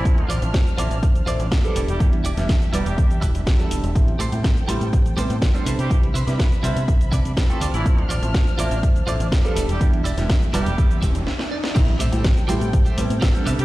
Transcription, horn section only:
X:1
M:4/4
L:1/16
Q:1/4=123
K:Am
V:1 name="Horn section"
[E,E]3 z12 [G,G]- | [G,G] z4 z [G,G]4 z6 | z12 z3 [G,G]- | [G,G] z12 [A,A] z [E,E]- |
[E,E]3 z12 [G,G]- | [G,G] z4 z [G,G]4 z6 | z12 z3 [G,G] |]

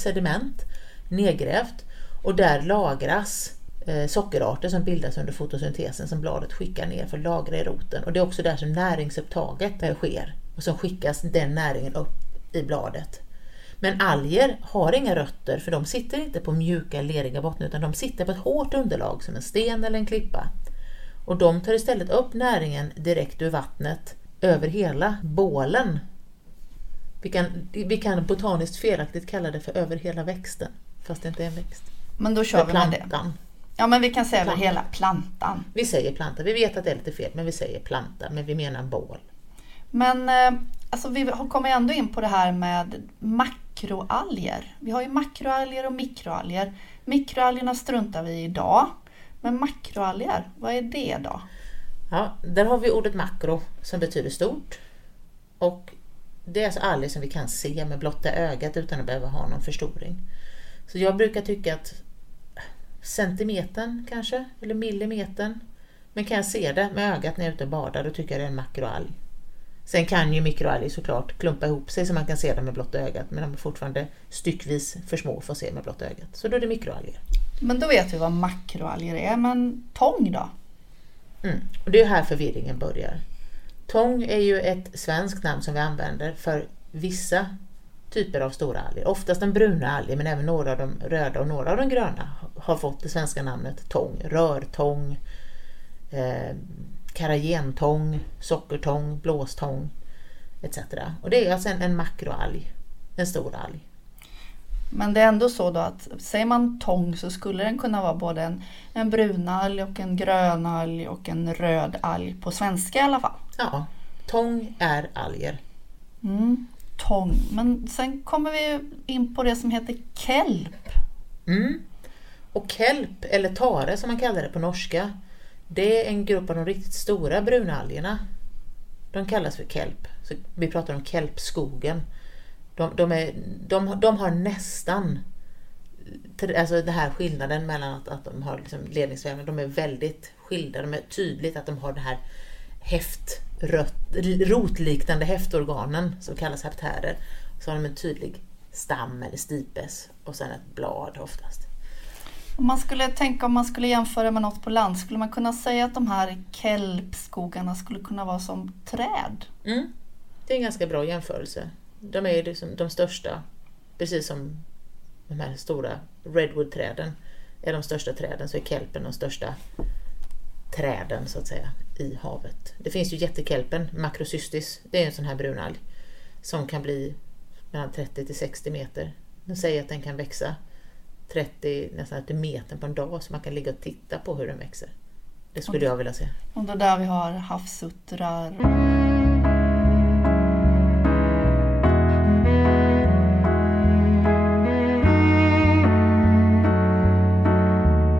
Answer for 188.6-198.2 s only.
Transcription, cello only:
X:1
M:4/4
L:1/16
Q:1/4=75
K:C#m
V:1 name="Cello" clef=bass
C4 G,4 F,4 E,3 z | z2 G, B,3 F,2 G,6 B,2 | D4 A,4 F,4 F,3 z |]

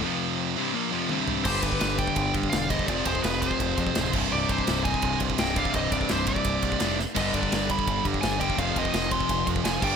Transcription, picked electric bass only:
X:1
M:4/4
L:1/8
Q:1/4=168
K:Gphr
V:1 name="Picked electric bass" clef=bass
z8 | G,,, G,,, G,,,2 G,,, G,, =E,,,2 | F,,, F,,, F,,,2 F,,, F,, D,,, C,,, | C,,, C,,, C,,,2 C,,, C,, C,,,2 |
C,,, C,,, C,,,2 C,,, C,, F,,,2 | G,,, G,,, G,,,2 G,,, G,, G,,,2 | F,,, F,,, F,,,2 F,,, F,, F,,, G,,, |]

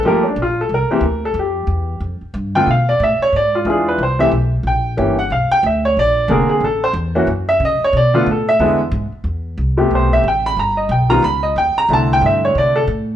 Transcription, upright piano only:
X:1
M:4/4
L:1/8
Q:"Swing" 1/4=182
K:Am
V:1 name="Upright piano"
_B [^CD] F A B3 A | G4 z3 g | f d e ^c d F ^G B | c e z2 g3 ^f |
f g e ^c d2 _B _A | A c z3 e ^d ^c | d z A e2 z3 | z4 c e g b |
_b ^d g b =b d g _b | a g e ^c d A z2 |]
V:2 name="Upright piano"
[F,A,_B,G] z4 [E,B,CG] z2 | z6 z [D,A,B,F] | z6 [E,^G,DF]2 | z [E,A,CG] z4 [E,^A,^CG] z |
z6 [D,_B,C_A]2 | z3 [E,_B,^C^F] z4 | z [D,A,B,F] z2 [D,^G,B,E] z3 | z3 [C,A,B,G]3 z2 |
z3 [^D,G,B,F] z4 | [D,A,CE]4- [D,A,CE] z3 |]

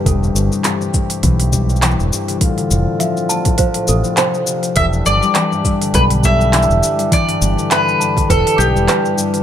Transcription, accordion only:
X:1
M:4/4
L:1/8
Q:"Swing 16ths" 1/4=102
K:Ephr
V:1 name="Accordion"
[A,CG]8 | [D,CF]8 | [E,DG]8- | [E,DG]8 |]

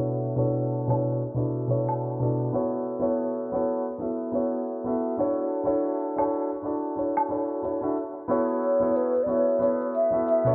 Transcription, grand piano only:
X:1
M:4/4
L:1/16
Q:"Swing 16ths" 1/4=91
K:Bdor
V:1 name="Grand piano"
[B,,DEFAc]2 [B,,DEFAc]3 [B,,DEFAc]2 z [B,,DEFAd]2 [B,,DEFAc]3 [B,,DEFAd]2 [B,EFAc]- | [B,EFAc]2 [B,EFAc]3 [B,EFAc]2 z [B,EFAe]2 [B,EFAc]3 [B,EFAe]2 [DEFAc]- | [DEFAc]2 [DEFAc]3 [DEFAc]2 z [DEFAd]2 [DEFAc]2 [DEFAc]2 [DEFAc] [DEFAe] | z2 [B,EFAc]3 [B,EFAc]2 z [B,EFAe]2 [B,EFAc]3 [B,EFAe]2 [B,,DEFAc] |]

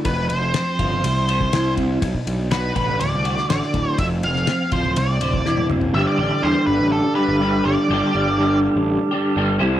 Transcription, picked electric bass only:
X:1
M:4/4
L:1/16
Q:1/4=122
K:G
V:1 name="Picked electric bass" clef=bass
=F,,,2 F,,,2 z2 G,,,2 C,,4 C,,4 | B,,, z B,,,4 A,,,2 D,,, C,,2 z A,,, z D,,, z | =F,,,2 F,,,2 z2 D,,,2 C,,2 D,,,2 E,,,2 ^F,,,2 | G,,, z A,,, z E,, z G,,, A,,,2 z2 G,,,3 G,,, z |
G,,, z G,,,4- G,,, A,,,2 z3 G,,,2 C,,2 |]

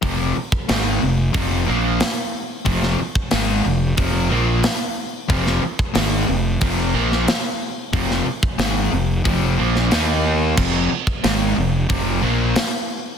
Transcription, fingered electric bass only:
X:1
M:4/4
L:1/8
Q:1/4=91
K:Eblyd
V:1 name="Fingered electric bass" clef=bass
F,,, z _A,,, F,,, z B,,, z2 | F,,, z _A,,, F,,, F,,, B,,, z2 | F,,, z _A,,, F,,, F,,, B,,, z2 | F,,, z _A,,, F,,, F,,, B,,, E,,2 |
F,,, z _A,,, F,,, F,,, B,,, z2 |]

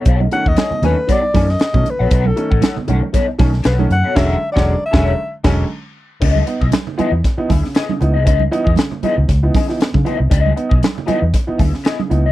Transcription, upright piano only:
X:1
M:4/4
L:1/16
Q:"Swing 16ths" 1/4=117
K:C#m
V:1 name="Upright piano"
B,, [A,C] [D,A,C] z [A,C] B,, [D,A,C] z B,, z [D,A,C] [A,C] z [D,A,C] z B,, | B,, [A,C] [D,A,C] z [A,C] B,, [D,A,C] z B,, z [D,A,C] [A,C] z [D,A,C] z B,, | [=D,F,G,C]2 z [D,F,G,C]2 z [D,F,G,C]2 z2 [D,F,G,C]2 z4 | C, z [B,D] z3 [E,B,D] z2 [E,B,D] z C, [B,D] C, [E,B,D] z |
C, z [E,B,D] [B,D] C, z [E,B,D] [B,D] z [E,B,D] C, [E,B,D] [B,D] C, [E,B,D] z | C, z [B,D] z3 [E,B,D] z2 [E,B,D] z C, [B,D] C, [E,B,D] z |]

